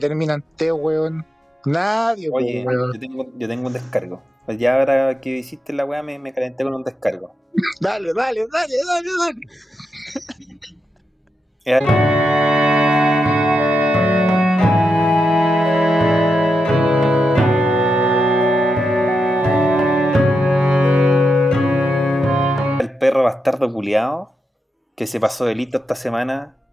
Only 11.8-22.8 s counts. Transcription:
11.84 cello D3, lute A3 F#4, trombone A3, violin F#4
11.89 lute D3, recorder D5, frame drum
12.92 recorder F#5
13.24 trombone A3, violin F#4, recorder F#5, frame drum
13.59 recorder D5
13.94 lute F#3, cello F#3, frame drum
14.28 recorder F#5, frame drum
14.58 cello E3, lute G#3 E4 B4, trombone G#3, violin E4, recorder G#5
14.62 lute E3, frame drum
15.65 recorder C#5
16.00 recorder D5, frame drum
16.33 recorder C#5
16.65 lute C#3 G#3 E4 B4, trombone G#3, recorder B4, frame drum
16.69 cello C#3, violin E4
17.03 frame drum
17.35 cello B2, lute B2 D4 B4, trombone F#3, violin D4, recorder B4, frame drum
18.41 recorder D5
18.75 trombone F#3, violin D4, recorder D5, frame drum
19.08 recorder F#5
19.44 lute D3, cello D3, recorder E5, frame drum
19.78 recorder D5, frame drum
20.13 cello C#3, lute C#3 C#4 G#4, trombone F#3, violin C#4, recorder C#5, frame drum
20.84 recorder B4
21.51 cello C#3, lute C#3 C#4 G#4, trombone F3, violin C#4, recorder C#5, frame drum
22.23 violin F4, frame drum
22.58 violin C#4, frame drum

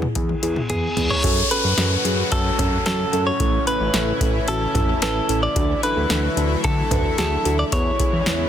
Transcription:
0.02 mid tom
0.15 analog synth bass E2, synth keys B3 E4 G#4, kick, closed hi-hat, high tom, reverse cymbal
0.29 high tom
0.43 analog synth bass E2, synth keys B3 E4 G#4, closed hi-hat
0.56 mid tom
0.70 analog synth bass E2, synth keys B3 E4 G#4, clean electric guitar G#4, closed hi-hat, mid tom
0.97 analog synth bass E2, synth keys B3 E4 G#4, closed hi-hat, floor tom
1.10 clean electric guitar C#5, floor tom
1.24 analog synth bass F#2, analog synth pad A2 C#3 F#3 C#4 F#4, synth keys C#4 F#4 A4, kick, closed hi-hat, crash, downlifter
1.51 synth keys C#4 F#4 A4, clean electric guitar B4, closed hi-hat
1.64 analog synth bass F#2
1.78 analog synth bass F#2, synth keys C#4 F#4 A4, snare, closed hi-hat
2.05 analog synth bass F#2, synth keys C#4 F#4 G#4, closed hi-hat
2.32 analog synth bass F#2, synth keys C#4 F#4 B4, clean electric guitar A4, kick, closed hi-hat
2.59 analog synth bass F#2, synth keys C#4 F#4 A4, kick, closed hi-hat, mid tom
2.86 analog synth bass F#2, synth keys C#4 F#4 A4, clean electric guitar A4, snare, closed hi-hat
3.13 analog synth bass F#2, synth keys C#4 F#4 A4, closed hi-hat
3.27 clean electric guitar C#5
3.40 analog synth bass A1, analog synth pad E3 E4, synth keys C#4 E4 A4, kick, closed hi-hat
3.67 synth keys C#4 E4 B4, clean electric guitar B4, closed hi-hat
3.81 analog synth bass A1
3.94 analog synth bass A1, synth keys C#4 E4 A4, snare, closed hi-hat
4.21 analog synth bass A1, synth keys C#4 E4 A4, kick, closed hi-hat
4.48 analog synth bass A1, synth keys C#4 E4 F#4, clean electric guitar A4, closed hi-hat
4.75 analog synth bass A1, synth keys C#4 E4 A4, kick, closed hi-hat, mid tom
5.02 analog synth bass A1, synth keys C#4 E4 B4, clean electric guitar A4, snare, closed hi-hat
5.29 analog synth bass A1, synth keys C#4 E4 A4, closed hi-hat
5.43 clean electric guitar D5
5.56 analog synth bass D2, analog synth pad D3 F#3 A3 E4, synth keys D4 F#4 A4, kick, closed hi-hat
5.83 synth keys D4 F#4 A4, clean electric guitar B4, closed hi-hat
5.97 analog synth bass D2
6.10 analog synth bass D2, synth keys D4 F#4 A4, snare, closed hi-hat
6.37 analog synth bass D2, synth keys D4 F#4 A4, closed hi-hat
6.64 analog synth bass D2, synth keys D4 F#4 A4, clean electric guitar A4, kick, closed hi-hat
6.91 analog synth bass D2, synth keys D4 F#4 B4, kick, closed hi-hat, mid tom
7.18 analog synth bass D2, synth keys D4 F#4 G#4, clean electric guitar A4, snare, closed hi-hat
7.45 analog synth bass D2, synth keys D4 F#4 A4, closed hi-hat
7.59 clean electric guitar D5
7.72 analog synth bass E2, analog synth pad C#3 E3 G#3 B3, synth keys B3 E4 G#4, clean electric guitar C#5, kick, closed hi-hat
7.99 synth keys B3 E4 G#4, kick, closed hi-hat
8.13 analog synth bass E2
8.26 analog synth bass E2, synth keys B3 E4 G#4, snare, closed hi-hat

